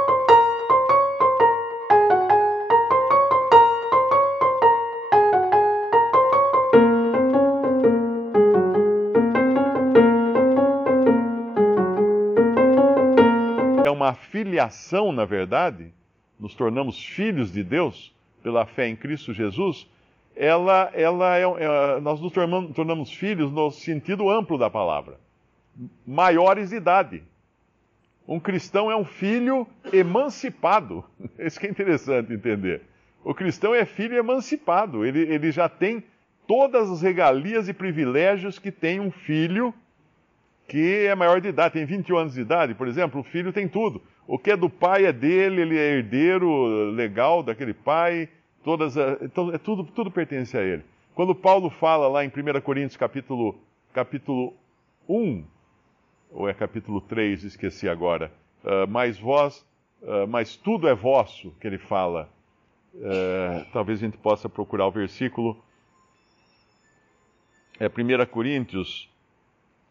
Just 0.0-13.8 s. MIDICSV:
0, 0, Header, 1, 2, 480
1, 0, Start_track
1, 0, Tempo, 402685
1, 344, Time_signature, 4, 2, 24, 8
1, 16507, End_track
2, 0, Start_track
2, 0, Title_t, "Felt piano"
2, 0, Program_c, 0, 0
2, 95, Note_on_c, 0, 84, 79
2, 105, Note_on_c, 0, 72, 61
2, 283, Note_off_c, 0, 84, 0
2, 289, Note_off_c, 0, 72, 0
2, 339, Note_on_c, 0, 82, 114
2, 348, Note_on_c, 0, 70, 85
2, 793, Note_off_c, 0, 82, 0
2, 798, Note_off_c, 0, 70, 0
2, 830, Note_on_c, 0, 84, 82
2, 839, Note_on_c, 0, 72, 64
2, 1012, Note_off_c, 0, 84, 0
2, 1017, Note_off_c, 0, 72, 0
2, 1064, Note_on_c, 0, 85, 89
2, 1073, Note_on_c, 0, 73, 64
2, 1403, Note_off_c, 0, 85, 0
2, 1407, Note_off_c, 0, 73, 0
2, 1436, Note_on_c, 0, 84, 76
2, 1446, Note_on_c, 0, 72, 63
2, 1615, Note_off_c, 0, 84, 0
2, 1622, Note_off_c, 0, 72, 0
2, 1666, Note_on_c, 0, 82, 86
2, 1675, Note_on_c, 0, 70, 68
2, 2229, Note_off_c, 0, 82, 0
2, 2234, Note_off_c, 0, 70, 0
2, 2265, Note_on_c, 0, 80, 94
2, 2275, Note_on_c, 0, 68, 79
2, 2449, Note_off_c, 0, 80, 0
2, 2455, Note_off_c, 0, 68, 0
2, 2504, Note_on_c, 0, 78, 90
2, 2513, Note_on_c, 0, 66, 63
2, 2688, Note_off_c, 0, 78, 0
2, 2694, Note_off_c, 0, 66, 0
2, 2736, Note_on_c, 0, 80, 88
2, 2745, Note_on_c, 0, 68, 64
2, 3191, Note_off_c, 0, 80, 0
2, 3196, Note_off_c, 0, 68, 0
2, 3220, Note_on_c, 0, 82, 85
2, 3230, Note_on_c, 0, 70, 60
2, 3406, Note_off_c, 0, 82, 0
2, 3412, Note_off_c, 0, 70, 0
2, 3463, Note_on_c, 0, 84, 86
2, 3473, Note_on_c, 0, 72, 72
2, 3648, Note_off_c, 0, 84, 0
2, 3654, Note_off_c, 0, 72, 0
2, 3701, Note_on_c, 0, 85, 88
2, 3711, Note_on_c, 0, 73, 65
2, 3886, Note_off_c, 0, 85, 0
2, 3892, Note_off_c, 0, 73, 0
2, 3945, Note_on_c, 0, 84, 80
2, 3954, Note_on_c, 0, 72, 58
2, 4129, Note_off_c, 0, 84, 0
2, 4134, Note_off_c, 0, 72, 0
2, 4191, Note_on_c, 0, 82, 114
2, 4200, Note_on_c, 0, 70, 89
2, 4639, Note_off_c, 0, 82, 0
2, 4644, Note_off_c, 0, 70, 0
2, 4674, Note_on_c, 0, 84, 89
2, 4684, Note_on_c, 0, 72, 64
2, 4854, Note_off_c, 0, 84, 0
2, 4860, Note_off_c, 0, 72, 0
2, 4903, Note_on_c, 0, 85, 87
2, 4913, Note_on_c, 0, 73, 69
2, 5242, Note_off_c, 0, 85, 0
2, 5247, Note_off_c, 0, 73, 0
2, 5259, Note_on_c, 0, 84, 82
2, 5268, Note_on_c, 0, 72, 62
2, 5445, Note_off_c, 0, 84, 0
2, 5451, Note_off_c, 0, 72, 0
2, 5506, Note_on_c, 0, 82, 85
2, 5515, Note_on_c, 0, 70, 71
2, 6069, Note_off_c, 0, 82, 0
2, 6074, Note_off_c, 0, 70, 0
2, 6105, Note_on_c, 0, 80, 99
2, 6114, Note_on_c, 0, 68, 79
2, 6289, Note_off_c, 0, 80, 0
2, 6294, Note_off_c, 0, 68, 0
2, 6349, Note_on_c, 0, 78, 83
2, 6358, Note_on_c, 0, 66, 64
2, 6531, Note_off_c, 0, 78, 0
2, 6537, Note_off_c, 0, 66, 0
2, 6582, Note_on_c, 0, 80, 86
2, 6591, Note_on_c, 0, 68, 63
2, 7034, Note_off_c, 0, 80, 0
2, 7039, Note_off_c, 0, 68, 0
2, 7063, Note_on_c, 0, 82, 80
2, 7072, Note_on_c, 0, 70, 64
2, 7247, Note_off_c, 0, 82, 0
2, 7253, Note_off_c, 0, 70, 0
2, 7311, Note_on_c, 0, 84, 90
2, 7321, Note_on_c, 0, 72, 74
2, 7493, Note_off_c, 0, 84, 0
2, 7499, Note_off_c, 0, 72, 0
2, 7539, Note_on_c, 0, 85, 86
2, 7550, Note_on_c, 0, 73, 62
2, 7725, Note_off_c, 0, 85, 0
2, 7732, Note_off_c, 0, 73, 0
2, 7787, Note_on_c, 0, 84, 71
2, 7797, Note_on_c, 0, 72, 58
2, 7970, Note_off_c, 0, 84, 0
2, 7976, Note_off_c, 0, 72, 0
2, 8023, Note_on_c, 0, 70, 106
2, 8033, Note_on_c, 0, 58, 79
2, 8475, Note_off_c, 0, 70, 0
2, 8480, Note_off_c, 0, 58, 0
2, 8507, Note_on_c, 0, 72, 81
2, 8518, Note_on_c, 0, 60, 56
2, 8690, Note_off_c, 0, 72, 0
2, 8697, Note_off_c, 0, 60, 0
2, 8740, Note_on_c, 0, 73, 80
2, 8750, Note_on_c, 0, 61, 60
2, 9081, Note_off_c, 0, 73, 0
2, 9086, Note_off_c, 0, 61, 0
2, 9100, Note_on_c, 0, 72, 73
2, 9110, Note_on_c, 0, 60, 52
2, 9286, Note_off_c, 0, 72, 0
2, 9292, Note_off_c, 0, 60, 0
2, 9340, Note_on_c, 0, 70, 80
2, 9350, Note_on_c, 0, 58, 62
2, 9906, Note_off_c, 0, 70, 0
2, 9911, Note_off_c, 0, 58, 0
2, 9945, Note_on_c, 0, 68, 92
2, 9954, Note_on_c, 0, 56, 70
2, 10129, Note_off_c, 0, 68, 0
2, 10135, Note_off_c, 0, 56, 0
2, 10178, Note_on_c, 0, 66, 77
2, 10188, Note_on_c, 0, 54, 61
2, 10364, Note_off_c, 0, 66, 0
2, 10370, Note_off_c, 0, 54, 0
2, 10419, Note_on_c, 0, 68, 76
2, 10429, Note_on_c, 0, 56, 60
2, 10873, Note_off_c, 0, 68, 0
2, 10878, Note_off_c, 0, 56, 0
2, 10902, Note_on_c, 0, 70, 81
2, 10912, Note_on_c, 0, 58, 63
2, 11087, Note_off_c, 0, 70, 0
2, 11093, Note_off_c, 0, 58, 0
2, 11144, Note_on_c, 0, 72, 99
2, 11152, Note_on_c, 0, 60, 69
2, 11328, Note_off_c, 0, 72, 0
2, 11333, Note_off_c, 0, 60, 0
2, 11389, Note_on_c, 0, 73, 84
2, 11399, Note_on_c, 0, 61, 66
2, 11572, Note_off_c, 0, 73, 0
2, 11578, Note_off_c, 0, 61, 0
2, 11622, Note_on_c, 0, 72, 75
2, 11631, Note_on_c, 0, 60, 57
2, 11807, Note_off_c, 0, 72, 0
2, 11813, Note_off_c, 0, 60, 0
2, 11861, Note_on_c, 0, 70, 102
2, 11871, Note_on_c, 0, 58, 87
2, 12314, Note_off_c, 0, 70, 0
2, 12319, Note_off_c, 0, 58, 0
2, 12339, Note_on_c, 0, 72, 81
2, 12349, Note_on_c, 0, 60, 63
2, 12525, Note_off_c, 0, 72, 0
2, 12531, Note_off_c, 0, 60, 0
2, 12592, Note_on_c, 0, 73, 76
2, 12601, Note_on_c, 0, 61, 65
2, 12927, Note_off_c, 0, 73, 0
2, 12932, Note_off_c, 0, 61, 0
2, 12947, Note_on_c, 0, 72, 80
2, 12957, Note_on_c, 0, 60, 58
2, 13130, Note_off_c, 0, 72, 0
2, 13136, Note_off_c, 0, 60, 0
2, 13187, Note_on_c, 0, 70, 84
2, 13198, Note_on_c, 0, 58, 67
2, 13750, Note_off_c, 0, 70, 0
2, 13755, Note_off_c, 0, 58, 0
2, 13784, Note_on_c, 0, 68, 89
2, 13794, Note_on_c, 0, 56, 75
2, 13968, Note_off_c, 0, 68, 0
2, 13974, Note_off_c, 0, 56, 0
2, 14027, Note_on_c, 0, 66, 75
2, 14035, Note_on_c, 0, 54, 62
2, 14210, Note_off_c, 0, 66, 0
2, 14215, Note_off_c, 0, 54, 0
2, 14263, Note_on_c, 0, 68, 78
2, 14272, Note_on_c, 0, 56, 60
2, 14715, Note_off_c, 0, 68, 0
2, 14720, Note_off_c, 0, 56, 0
2, 14740, Note_on_c, 0, 70, 81
2, 14750, Note_on_c, 0, 58, 59
2, 14926, Note_off_c, 0, 70, 0
2, 14932, Note_off_c, 0, 58, 0
2, 14981, Note_on_c, 0, 72, 93
2, 14990, Note_on_c, 0, 60, 65
2, 15166, Note_off_c, 0, 72, 0
2, 15172, Note_off_c, 0, 60, 0
2, 15221, Note_on_c, 0, 73, 82
2, 15231, Note_on_c, 0, 61, 62
2, 15407, Note_off_c, 0, 73, 0
2, 15412, Note_off_c, 0, 61, 0
2, 15456, Note_on_c, 0, 72, 78
2, 15466, Note_on_c, 0, 60, 56
2, 15643, Note_off_c, 0, 72, 0
2, 15650, Note_off_c, 0, 60, 0
2, 15703, Note_on_c, 0, 70, 113
2, 15713, Note_on_c, 0, 58, 86
2, 16155, Note_off_c, 0, 70, 0
2, 16160, Note_off_c, 0, 58, 0
2, 16188, Note_on_c, 0, 72, 81
2, 16197, Note_on_c, 0, 60, 60
2, 16371, Note_off_c, 0, 72, 0
2, 16376, Note_off_c, 0, 60, 0
2, 16419, Note_on_c, 0, 73, 79
2, 16429, Note_on_c, 0, 61, 65
2, 16507, Note_off_c, 0, 61, 0
2, 16507, Note_off_c, 0, 73, 0
2, 16507, End_track
0, 0, End_of_file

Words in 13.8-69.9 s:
é uma filiação, na verdade, nos tornamos filhos de Deus pela fé em Cristo Jesus, ela, ela é, é, nós nos tornamos, tornamos filhos no sentido amplo da palavra, maiores de idade. Um cristão é um filho emancipado. Isso que é interessante entender. O cristão é filho emancipado. Ele, ele já tem todas as regalias e privilégios que tem um filho que é maior de idade, tem 21 anos de idade, por exemplo, o filho tem tudo. O que é do pai é dele, ele é herdeiro legal daquele pai, todas, então é tudo, tudo pertence a ele. Quando Paulo fala lá em 1 Coríntios capítulo, capítulo 1, ou é capítulo 3, esqueci agora, uh, mas vós, uh, mas tudo é vosso, que ele fala. Uh, talvez a gente possa procurar o versículo. É 1 Coríntios